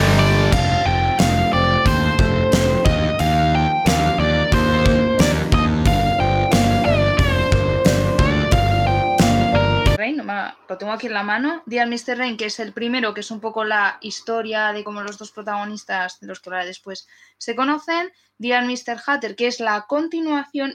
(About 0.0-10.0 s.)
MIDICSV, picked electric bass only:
0, 0, Header, 1, 2, 480
1, 0, Start_track
1, 0, Key_signature, -2, "minor"
1, 0, Tempo, 666667
1, 372, Time_signature, 4, 2, 24, 8
1, 7178, End_track
2, 0, Start_track
2, 0, Title_t, "Picked electric bass"
2, 0, Program_c, 0, 34
2, 0, Note_on_c, 0, 31, 83
2, 348, Note_off_c, 0, 31, 0
2, 377, Note_on_c, 0, 29, 81
2, 539, Note_off_c, 0, 29, 0
2, 621, Note_on_c, 0, 29, 78
2, 781, Note_off_c, 0, 29, 0
2, 863, Note_on_c, 0, 29, 82
2, 1022, Note_off_c, 0, 29, 0
2, 1107, Note_on_c, 0, 29, 72
2, 1265, Note_off_c, 0, 29, 0
2, 1337, Note_on_c, 0, 39, 76
2, 1498, Note_off_c, 0, 39, 0
2, 1578, Note_on_c, 0, 29, 77
2, 1739, Note_off_c, 0, 29, 0
2, 1821, Note_on_c, 0, 29, 71
2, 1981, Note_off_c, 0, 29, 0
2, 2060, Note_on_c, 0, 39, 74
2, 2221, Note_off_c, 0, 39, 0
2, 2306, Note_on_c, 0, 39, 84
2, 2629, Note_off_c, 0, 39, 0
2, 2780, Note_on_c, 0, 39, 77
2, 2941, Note_off_c, 0, 39, 0
2, 3013, Note_on_c, 0, 39, 75
2, 3177, Note_off_c, 0, 39, 0
2, 3256, Note_on_c, 0, 39, 76
2, 3583, Note_off_c, 0, 39, 0
2, 3738, Note_on_c, 0, 39, 76
2, 3900, Note_off_c, 0, 39, 0
2, 3978, Note_on_c, 0, 39, 88
2, 4218, Note_on_c, 0, 31, 88
2, 4229, Note_off_c, 0, 39, 0
2, 4380, Note_off_c, 0, 31, 0
2, 4462, Note_on_c, 0, 31, 70
2, 4623, Note_off_c, 0, 31, 0
2, 4702, Note_on_c, 0, 31, 83
2, 4863, Note_off_c, 0, 31, 0
2, 4946, Note_on_c, 0, 31, 76
2, 5106, Note_off_c, 0, 31, 0
2, 5176, Note_on_c, 0, 29, 84
2, 5339, Note_off_c, 0, 29, 0
2, 5415, Note_on_c, 0, 31, 77
2, 5579, Note_off_c, 0, 31, 0
2, 5658, Note_on_c, 0, 31, 73
2, 5821, Note_off_c, 0, 31, 0
2, 5897, Note_on_c, 0, 38, 83
2, 6060, Note_off_c, 0, 38, 0
2, 6139, Note_on_c, 0, 31, 83
2, 6466, Note_off_c, 0, 31, 0
2, 6622, Note_on_c, 0, 31, 74
2, 6784, Note_off_c, 0, 31, 0
2, 6867, Note_on_c, 0, 31, 74
2, 7027, Note_off_c, 0, 31, 0
2, 7096, Note_on_c, 0, 31, 76
2, 7178, Note_off_c, 0, 31, 0
2, 7178, End_track
0, 0, End_of_file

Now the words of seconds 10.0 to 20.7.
Rain, lo tengo aquí en la mano. Dear Mr. Rain, que es el primero, que es un poco la historia de cómo los dos protagonistas, de los que hablaré después, se conocen. Dear Mr. Hatter, que es la continuación.